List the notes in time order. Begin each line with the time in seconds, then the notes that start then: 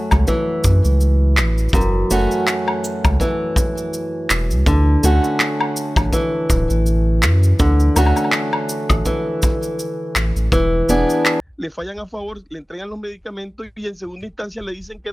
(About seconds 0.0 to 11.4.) Already playing: F#2 A3 C#4 F#4
0.11 C#2, kick, low woodblock, shaker
0.27 E3, kick, shaker
0.64 F#2, kick, shaker
0.85 C#2, shaker
1.01 shaker
1.37 A1, clap, shaker
1.58 shaker
1.69 shaker
1.73 F#1 F#2, kick, shaker
1.81 shaker
2.10 F#1 A3 C#4 F#4, shaker
2.31 shaker
2.47 clap, shaker
2.68 low woodblock
2.84 shaker
3.04 C#2, kick, low woodblock, shaker
3.20 E3, kick, shaker
3.56 kick, shaker
3.78 shaker
3.94 shaker
4.30 E1, clap, shaker
4.51 C#2, shaker
4.66 D2 D3, kick, shaker
5.03 D2 A3 C#4 F#4, shaker
5.24 shaker
5.40 clap, shaker
5.61 low woodblock
5.76 shaker
5.96 A1, kick, low woodblock, shaker
6.13 E3, kick, shaker
6.50 D1, kick, shaker
6.70 A1, shaker
6.86 shaker
7.23 F#2, clap, shaker
7.43 shaker
7.59 D2 D3, kick, shaker
7.80 shaker
7.96 D2 A3 C#4 F#4, low woodblock, shaker
8.06 low woodblock
8.16 low woodblock, shaker
8.24 low woodblock
8.32 clap, shaker
8.53 low woodblock
8.69 shaker
8.89 A1, kick, low woodblock, shaker
9.05 E3, kick, shaker
9.42 kick, shaker
9.63 shaker
9.79 shaker
10.16 A1, clap, shaker
10.36 A1, shaker
10.52 E1 E3, kick, shaker
10.88 E1 B3 D4 G#4, shaker
11.10 shaker
11.26 clap, shaker